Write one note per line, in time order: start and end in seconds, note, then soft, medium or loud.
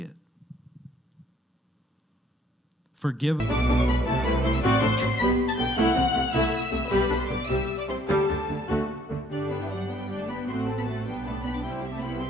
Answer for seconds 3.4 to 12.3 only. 3.50 4.00 B1 loud
3.50 4.00 B2 medium
3.50 3.58 G#3 medium
3.50 3.58 D4 medium
3.50 3.58 D5 loud
3.50 3.78 D6 loud
3.69 3.77 G#3 medium
3.69 3.77 D4 medium
3.79 3.88 C#5 medium
3.79 3.89 C#6 loud
3.87 3.96 G#3 medium
3.87 3.96 D4 medium
3.87 4.06 B4 medium
3.87 3.96 B5 loud
4.06 4.57 C2 loud
4.06 4.57 C3 medium
4.06 4.14 A3 medium
4.06 4.14 E4 medium
4.06 4.25 A4 medium
4.06 4.25 A5 loud
4.25 4.33 A3 medium
4.25 4.33 E4 medium
4.25 4.44 B4 loud
4.25 4.33 B5 loud
4.43 4.52 A3 medium
4.43 4.52 E4 medium
4.43 4.54 C5 medium
4.43 4.53 C6 loud
4.54 4.64 E5 medium
4.54 4.58 E6 medium
4.63 4.71 A1 loud
4.63 4.71 A2 loud
4.63 4.81 C4 medium
4.63 4.81 F#4 loud
4.63 4.82 D5 loud
4.63 4.82 D6 loud
4.82 4.91 A1 medium
4.82 4.90 A2 medium
4.82 4.90 A3 medium
4.82 4.90 D4 medium
4.82 5.02 C5 loud
4.82 5.01 C6 loud
5.01 5.10 A1 medium
5.01 5.09 A2 medium
5.01 5.09 F#3 medium
5.01 5.09 C4 medium
5.01 5.21 C6 medium
5.01 5.20 C7 loud
5.19 5.28 B1 loud
5.19 5.28 B2 medium
5.19 5.38 B3 loud
5.19 5.38 G4 medium
5.19 5.29 B5 loud
5.19 5.27 B6 loud
5.48 5.52 A5 medium
5.48 5.52 A6 loud
5.57 5.66 B1 medium
5.57 5.66 B2 medium
5.57 5.66 D3 medium
5.57 5.66 B3 medium
5.57 5.77 G5 loud
5.57 5.76 G6 loud
5.77 5.84 C2 medium
5.77 5.85 C3 medium
5.77 5.95 A3 medium
5.77 5.95 E4 loud
5.77 6.33 F#5 loud
5.77 6.34 F#6 loud
5.95 6.04 C2 medium
5.95 6.04 C3 medium
5.95 6.03 E3 medium
5.95 6.03 C4 medium
6.15 6.23 C2 medium
6.15 6.23 C3 medium
6.15 6.23 A3 medium
6.33 6.41 C2 medium
6.33 6.42 C3 medium
6.33 6.51 A3 loud
6.33 6.51 E4 loud
6.33 6.91 E5 medium
6.33 6.91 E6 loud
6.72 6.80 C2 medium
6.72 6.79 C3 medium
6.72 6.80 C3 medium
6.72 6.79 A3 medium
6.90 6.99 B1 medium
6.90 6.98 B2 medium
6.90 7.09 G3 loud
6.90 7.09 G4 medium
6.90 7.19 B4 medium
6.90 7.20 B5 medium
7.10 7.18 B1 medium
7.10 7.18 B2 medium
7.10 7.19 D3 medium
7.10 7.19 D4 medium
7.19 7.23 C5 medium
7.19 7.30 C6 medium
7.29 7.38 B1 medium
7.29 7.37 B2 medium
7.29 7.38 D3 medium
7.29 7.38 B3 soft
7.29 7.48 D5 medium
7.29 7.49 D6 loud
7.47 7.57 C2 medium
7.47 7.57 C3 medium
7.47 7.67 G3 medium
7.47 7.67 G4 medium
7.47 7.78 E5 medium
7.47 7.78 E6 medium
7.78 7.83 D5 medium
7.78 7.83 D6 medium
7.88 7.96 C2 soft
7.88 7.97 C3 medium
7.88 7.96 C4 medium
7.88 7.97 C5 medium
7.88 7.97 C6 medium
8.09 8.17 D2 medium
8.09 8.17 D3 medium
8.09 8.28 G3 medium
8.09 8.28 G4 medium
8.09 8.69 A4 medium
8.09 8.69 A5 medium
8.29 8.37 D2 medium
8.29 8.38 D3 medium
8.29 8.38 D4 medium
8.49 8.57 D2 soft
8.49 8.57 D3 medium
8.49 8.57 A3 soft
8.69 8.78 D2 medium
8.69 8.77 D3 medium
8.69 8.89 A3 medium
8.69 8.89 F#4 medium
9.10 9.19 D2 soft
9.10 9.18 D3 medium
9.10 9.19 D3 soft
9.10 9.18 A3 medium
9.30 10.44 G1 medium
9.30 9.59 D3 medium
9.30 9.49 D4 medium
9.30 9.49 G4 soft
9.30 9.50 D5 soft
9.30 9.40 D5 medium
9.50 9.71 B3 soft
9.50 9.70 D4 soft
9.50 9.71 B4 soft
9.50 9.70 G5 soft
9.60 9.71 E3 soft
9.60 9.66 E5 medium
9.71 9.78 F#3 medium
9.71 9.89 D4 soft
9.71 9.90 G4 soft
9.71 9.91 D5 soft
9.71 9.90 F#5 medium
9.90 10.19 G3 soft
9.90 10.10 B3 soft
9.90 10.10 D4 soft
9.90 10.10 B4 soft
9.90 10.20 G5 medium
9.90 10.10 G5 soft
10.10 10.28 D4 soft
10.10 10.29 G4 soft
10.10 10.28 D5 soft
10.19 10.29 A3 soft
10.19 10.30 A5 medium
10.29 10.49 B3 medium
10.29 10.49 B3 soft
10.29 10.49 D4 soft
10.29 10.49 B4 soft
10.29 10.49 G5 soft
10.29 10.37 B5 medium
10.49 11.05 A1 medium
10.49 10.67 A3 soft
10.49 10.78 C4 medium
10.49 10.66 F#4 soft
10.49 10.67 C5 soft
10.49 10.67 F#5 soft
10.49 10.57 C6 medium
10.68 10.87 C4 soft
10.68 10.87 A4 soft
10.68 10.87 A5 soft
10.78 10.81 B3 medium
10.78 10.82 B5 medium
10.87 11.06 A3 soft
10.87 11.06 A3 medium
10.87 11.06 F#4 soft
10.87 11.07 C5 soft
10.87 11.07 F#5 soft
10.87 11.06 A5 medium
11.06 11.64 B1 medium
11.06 11.14 G3 medium
11.06 11.24 B3 soft
11.06 11.25 D4 soft
11.06 11.25 B4 soft
11.06 11.25 G5 medium
11.06 11.25 G5 soft
11.24 11.34 A3 medium
11.24 11.45 B3 soft
11.24 11.45 D4 soft
11.24 11.45 G4 soft
11.24 11.44 A5 medium
11.24 11.45 B5 soft
11.45 11.49 B3 medium
11.45 11.65 B3 soft
11.45 11.65 D4 soft
11.45 11.65 B4 soft
11.45 11.64 G5 soft
11.45 11.54 B5 medium
11.54 11.64 D4 medium
11.54 11.64 D6 medium
11.62 12.29 C2 medium
11.62 11.92 G3 medium
11.62 11.82 G3 soft
11.62 11.82 E4 soft
11.62 11.82 C5 soft
11.62 11.70 G5 medium
11.62 11.82 G5 soft
11.83 12.02 C4 soft
11.83 12.02 G4 soft
11.83 12.03 G4 soft
11.83 12.03 E5 soft
11.93 12.02 A3 medium
11.93 12.02 A5 medium
12.01 12.22 G3 soft
12.01 12.21 B3 medium
12.01 12.22 E4 soft
12.01 12.22 C5 soft
12.01 12.22 G5 soft
12.01 12.21 B5 medium
12.20 12.29 C4 medium
12.20 12.29 C4 soft
12.20 12.29 G4 soft
12.20 12.29 E5 soft
12.20 12.29 C6 medium